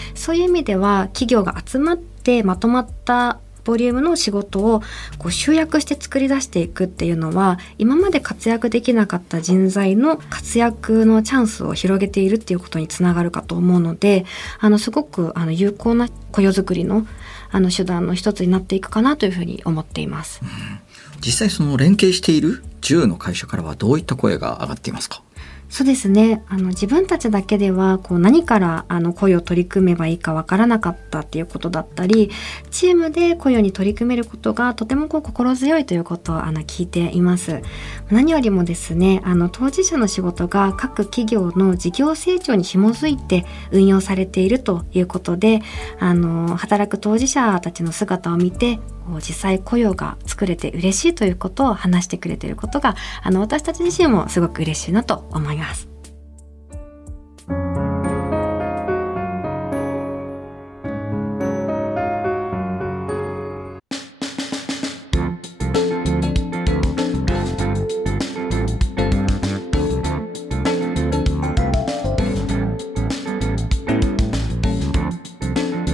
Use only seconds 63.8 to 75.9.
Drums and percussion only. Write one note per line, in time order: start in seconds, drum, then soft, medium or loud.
63.91 snare medium
64.22 snare medium
64.38 snare medium
64.52 snare medium
64.69 snare medium
64.83 snare medium
65.13 kick loud
65.13 closed hi-hat medium
65.44 closed hi-hat medium
65.60 closed hi-hat medium
65.75 snare loud
66.06 closed hi-hat medium
66.22 closed hi-hat medium
66.36 kick medium
66.36 closed hi-hat medium
66.53 closed hi-hat soft
66.67 kick medium
66.67 closed hi-hat medium
66.83 kick loud
66.83 snare soft
66.83 closed hi-hat medium
66.98 snare loud
67.15 closed hi-hat soft
67.28 kick medium
67.28 open hi-hat medium
67.45 snare soft
67.45 closed hi-hat medium
67.58 closed hi-hat medium
67.75 closed hi-hat soft
67.89 closed hi-hat medium
68.06 closed hi-hat medium
68.21 snare loud
68.51 closed hi-hat medium
68.68 closed hi-hat medium
68.81 kick medium
68.81 closed hi-hat medium
68.98 closed hi-hat soft
69.12 kick medium
69.12 closed hi-hat medium
69.28 kick loud
69.28 snare soft
69.28 closed hi-hat medium
69.43 snare loud
69.73 kick loud
69.73 snare soft
69.73 open hi-hat medium
69.90 closed hi-hat soft
70.04 closed hi-hat medium
70.35 closed hi-hat medium
70.51 closed hi-hat medium
70.65 snare loud
70.82 closed hi-hat soft
70.96 closed hi-hat medium
71.12 closed hi-hat medium
71.26 kick medium
71.26 closed hi-hat medium
71.44 closed hi-hat soft
71.57 kick medium
71.57 closed hi-hat medium
71.74 kick loud
71.74 snare soft
71.74 closed hi-hat medium
71.88 snare loud
72.05 closed hi-hat soft
72.18 kick loud
72.18 open hi-hat medium
72.35 snare soft
72.35 closed hi-hat soft
72.49 closed hi-hat medium
72.79 closed hi-hat medium
72.96 closed hi-hat medium
73.10 snare loud
73.27 closed hi-hat soft
73.41 closed hi-hat medium
73.58 closed hi-hat medium
73.71 kick medium
73.71 closed hi-hat medium
73.89 closed hi-hat soft
74.02 kick medium
74.02 closed hi-hat medium
74.19 kick loud
74.19 snare soft
74.19 closed hi-hat medium
74.33 snare loud
74.50 closed hi-hat soft
74.63 kick medium
74.63 open hi-hat medium
74.81 snare soft
74.81 closed hi-hat soft
74.94 kick loud
74.94 closed hi-hat medium
75.11 closed hi-hat soft
75.25 closed hi-hat medium
75.42 closed hi-hat medium
75.56 snare loud
75.87 closed hi-hat medium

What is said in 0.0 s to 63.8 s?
そういう意味では企業が集まってまとまったボリュームの仕事をこう集約して作り出していくっていうのは今まで活躍できなかった人材の活躍のチャンスを広げているっていうことにつながるかと思うのであのすごくあの有効な雇用づくりのあの手段の一つになっていくかなというふうに思っています。うん 実際その連携している10の会社からはどういった声が上がっていますか？そうですね。あの自分たちだけではこう何からあの雇用を取り組めばいいかわからなかったっていうことだったりチームで雇用に取り組めることがとてもこう心強いということをあの聞いています。何よりもですねあの当事者の仕事が各企業の事業成長に紐づいて運用されているということであの働く当事者たちの姿を見て実際雇用が作れて嬉しいということを話してくれていることがあの私たち自身もすごく嬉しいなと思います。